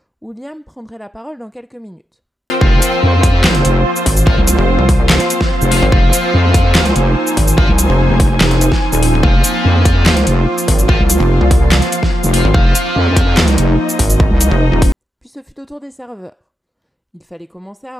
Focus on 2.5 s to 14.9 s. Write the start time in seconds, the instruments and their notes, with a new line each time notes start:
Already playing: ambient pad F3 A#4, string section C4 F4 C5 G5
2.61 wobble bass F1, ambient pad A#3 F4, distorted electric guitar F4 C5 F5, kick
2.82 closed hi-hat, shaker
3.03 wobble bass F2
3.23 kick, closed hi-hat
3.44 distorted electric guitar F4 C5 F5, snare, clap
3.51 string section F5, closed hi-hat
3.65 wobble bass F1, closed hi-hat
3.96 shaker
4.06 wobble bass G#1, kick, open hi-hat
4.17 shaker
4.26 distorted electric guitar F4 C5 F5, kick
4.37 wobble bass C2
4.47 closed hi-hat, shaker
4.58 wobble bass F1
4.79 wobble bass C2
4.89 kick, open hi-hat
5.10 snare, clap
5.20 closed hi-hat
5.30 closed hi-hat, shaker
5.41 kick, snare
5.61 wobble bass F1, shaker
5.71 distorted electric guitar F4 C5 F5, open hi-hat
5.82 wobble bass G#1
5.92 wobble bass F1, ambient pad D#4, distorted electric guitar F4 C5 F5, kick
6.13 closed hi-hat, shaker
6.34 wobble bass F2
6.54 kick, closed hi-hat
6.75 distorted electric guitar F4 C5 F5, snare, clap
6.82 string section G#5, closed hi-hat
6.96 wobble bass F1, closed hi-hat
7.27 shaker
7.37 wobble bass G#1, kick, open hi-hat
7.48 shaker
7.58 distorted electric guitar F4 C5 F5, kick
7.68 wobble bass C2
7.79 closed hi-hat, shaker
7.89 wobble bass F1
8.10 wobble bass F1
8.20 kick, open hi-hat
8.41 wobble bass F1, snare, clap
8.51 closed hi-hat
8.61 closed hi-hat, shaker
8.72 kick, snare
8.92 wobble bass D#1, shaker
9.03 open hi-hat
9.23 wobble bass F1, distorted electric guitar F4 C5 F5, ambient pad F4, kick
9.44 closed hi-hat, shaker
9.65 wobble bass F2
9.85 kick, closed hi-hat
10.06 distorted electric guitar F4 C5 F5, snare, clap
10.13 string section F5, closed hi-hat
10.27 wobble bass F1, closed hi-hat
10.58 shaker
10.68 wobble bass G#1, kick, open hi-hat
10.79 shaker
10.89 distorted electric guitar F4 C5 F5, kick
10.99 wobble bass C2
11.10 closed hi-hat, shaker
11.20 wobble bass F1
11.41 wobble bass C2
11.51 kick, open hi-hat
11.72 snare, clap
11.82 closed hi-hat
11.92 closed hi-hat, shaker
12.03 kick, snare
12.24 wobble bass F1, shaker
12.33 distorted electric guitar F4 C5 F5, open hi-hat
12.44 wobble bass G#1
12.54 wobble bass F1, ambient pad D#4, distorted electric guitar F4 C5 F5, kick
12.75 closed hi-hat, shaker
12.96 wobble bass F2
13.16 kick, closed hi-hat
13.37 snare, clap
13.44 string section D#5, closed hi-hat
13.58 wobble bass F1, closed hi-hat
13.89 shaker
13.99 wobble bass G#1, kick, open hi-hat
14.10 shaker
14.20 kick
14.30 wobble bass C2
14.41 closed hi-hat, shaker
14.51 wobble bass F1
14.72 wobble bass D#1
14.82 kick, open hi-hat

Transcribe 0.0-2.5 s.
où Liam prendrait la parole dans quelques minutes.